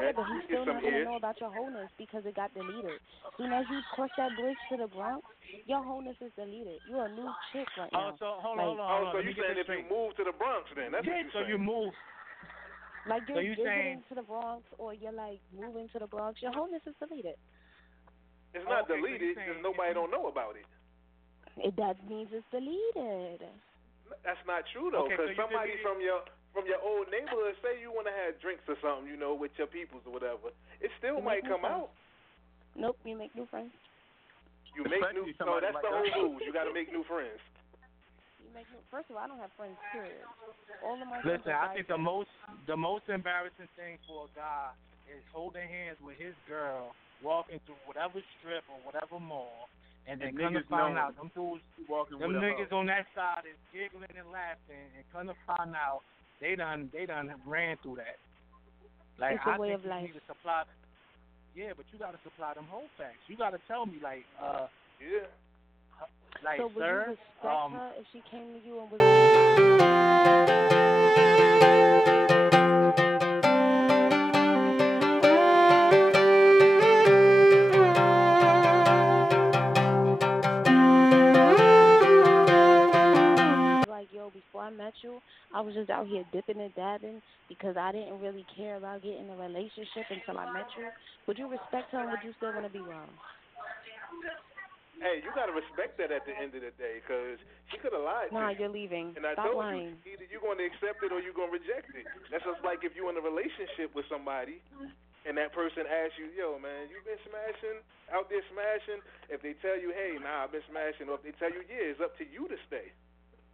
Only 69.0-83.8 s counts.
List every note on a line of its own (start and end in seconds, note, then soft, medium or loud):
69.00 69.25 C3 medium
69.00 69.26 G3 loud
69.00 69.59 A4 loud
69.34 69.52 C3 medium
69.34 69.53 G3 medium
69.56 69.75 C3 medium
69.56 69.75 G3 medium
69.56 69.82 G4 loud
69.79 70.16 F3 medium
69.79 70.16 C4 loud
69.79 70.49 F4 loud
70.25 70.43 F3 medium
70.25 70.44 C4 medium
70.47 70.66 F3 medium
70.47 70.66 C4 medium
70.47 72.97 A4 medium
70.70 71.07 F3 medium
70.70 71.07 C4 medium
71.16 71.34 F3 medium
71.16 71.35 C4 medium
71.38 71.56 F3 medium
71.38 71.57 C4 medium
71.61 71.97 F3 loud
71.61 71.98 C4 loud
72.06 72.24 F3 medium
72.06 72.25 C4 medium
72.29 72.47 F3 medium
72.29 72.48 C4 medium
72.52 72.88 F3 loud
72.52 72.89 C4 loud
72.97 73.15 F3 medium
72.97 73.16 C4 medium
73.20 73.38 F3 medium
73.20 73.39 C4 medium
73.43 73.79 G3 medium
73.43 74.13 C4 medium
73.43 73.80 D4 medium
73.89 74.07 G3 medium
73.89 74.07 D4 medium
74.11 74.29 G3 medium
74.11 74.32 D4 medium
74.11 74.29 D4 medium
74.32 74.70 G3 medium
74.32 74.57 D4 medium
74.32 74.70 D4 medium
74.56 75.02 C4 medium
74.79 74.97 G3 medium
74.79 74.97 D4 medium
75.00 75.19 G3 medium
75.00 75.22 D4 medium
75.00 75.20 D4 medium
75.23 75.60 G3 medium
75.23 75.60 D4 medium
75.23 75.93 F4 loud
75.69 75.87 G3 medium
75.69 75.88 D4 medium
75.91 76.10 G3 medium
75.91 76.10 D4 medium
75.91 76.13 G4 medium
76.14 76.50 G3 medium
76.14 76.51 D4 loud
76.14 76.82 G4 loud
76.60 76.78 G3 medium
76.60 76.78 D4 medium
76.80 77.00 G3 medium
76.80 77.01 D4 medium
76.80 77.07 A4 loud
77.05 77.41 C3 medium
77.05 77.42 G3 loud
77.05 77.74 G4 loud
77.51 77.69 C3 medium
77.51 77.69 G3 medium
77.73 77.91 C3 medium
77.73 77.91 G3 medium
77.73 80.22 F4 medium
77.95 78.31 C3 medium
77.95 78.32 G3 medium
78.40 78.59 C3 medium
78.40 78.59 G3 medium
78.63 78.81 C3 medium
78.63 78.82 G3 medium
78.85 79.22 C3 medium
78.85 79.22 G3 loud
79.30 79.49 C3 medium
79.30 79.50 G3 medium
79.53 79.72 C3 medium
79.53 79.72 G3 medium
79.75 80.12 C3 loud
79.75 80.13 G3 loud
80.21 80.39 C3 medium
80.21 80.40 G3 medium
80.43 80.62 C3 medium
80.43 80.62 G3 medium
80.65 81.02 F3 medium
80.65 81.36 C4 medium
80.65 81.03 C4 medium
80.65 81.58 C4 medium
81.11 81.30 F3 medium
81.11 81.30 C4 medium
81.34 81.53 F3 medium
81.34 81.53 C4 medium
81.34 81.58 F4 medium
81.56 81.94 F3 medium
81.56 81.94 C4 medium
81.56 82.02 A4 loud
81.56 82.04 A4 medium
82.01 82.20 F3 medium
82.01 82.21 C4 medium
82.01 82.25 G4 medium
82.01 82.50 G4 medium
82.24 82.43 F3 medium
82.24 82.43 C4 medium
82.24 82.46 F4 medium
82.47 82.84 F3 medium
82.47 82.84 C4 medium
82.47 82.89 F4 medium
82.47 82.93 F4 medium
82.91 83.11 F3 medium
82.91 83.12 C4 medium
82.91 83.15 F4 medium
82.91 82.97 G4 medium
82.96 83.40 F4 medium
83.14 83.33 F3 medium
83.14 83.34 C4 medium
83.14 83.31 D4 medium
83.31 83.38 D4 medium
83.36 83.74 F3 medium
83.36 83.84 C4 medium
83.36 83.74 C4 medium
83.36 83.84 C4 medium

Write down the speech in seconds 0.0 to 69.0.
Yeah, that. but he's still some not gonna air. know about your wholeness because it got deleted. Soon as you cross that bridge to the Bronx, your wholeness is deleted. You're a new chick right oh, now. Oh, so hold on, like, hold on, hold Oh, so you me saying if you move to the Bronx, then that's yeah, what you so saying. you move. Like you're so you visiting saying- to the Bronx or you're like moving to the Bronx, your wholeness is deleted. It's not Okay, so deleted, saying just nobody don't know about it. It that means it's deleted. That's not true though, Okay, so because you somebody from your from your old neighborhood, say you want to have drinks or something, you know, with your peoples or whatever, it still You might come friends. out. Nope, you make new friends. You make Especially new. No, that's like the whole us. rules. You got to make new friends. You make new. First of all, I don't have friends. Period. All of my friends Listen, are I think the most the most embarrassing thing for a guy is holding hands with his girl, walking through whatever strip or whatever mall, and then And come to find out them dudes, walking them with niggas on that side is giggling and laughing, and come to find out they done they done ran through that. Like It's a I way think of you life. need to supply. Yeah, but you got to supply them whole facts. You got to tell me like, uh, Yeah. like so would sir, you respect um, her if she came to you and was